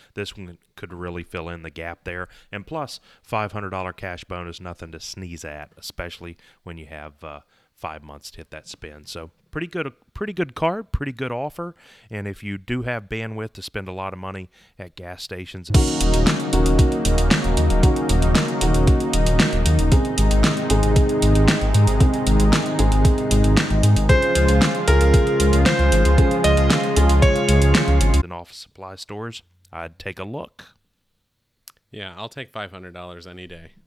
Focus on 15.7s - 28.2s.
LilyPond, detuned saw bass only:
\new Staff \with { instrumentName = "Detuned saw bass" } { \clef bass \time 4/4 \key ees \dorian \tempo 4 = 115 r8 ees,,16 ees,,16 r8 ees,,16 ees,,16 r8 ees,,16 ees,,16 r16 ees,,16 ees,16 ees,,16 | r8 ees,,16 ees,,16 r8 ees,,16 ees,,16 r8 ees,,16 ees,,16 r16 ees,,16 ees,16 ees,,16 | r8 aes,,16 aes,,16 r8 aes,,16 aes,,16 r8 aes,,16 aes,,16 r16 aes,,16 aes,16 aes,,16 | r8 aes,,16 aes,,16 r8 aes,,16 aes,,16 r8 aes,,16 aes,,16 r16 aes,,16 aes,16 aes,,16 |
r8 des,16 des,16 r8 des,16 des,16 r8 des,16 des,16 r16 des,16 aes,,16 des,16 | r8 des,16 des,16 r8 des,16 des,16 r8 des,16 des,16 r16 des,16 aes,,16 des,16 | }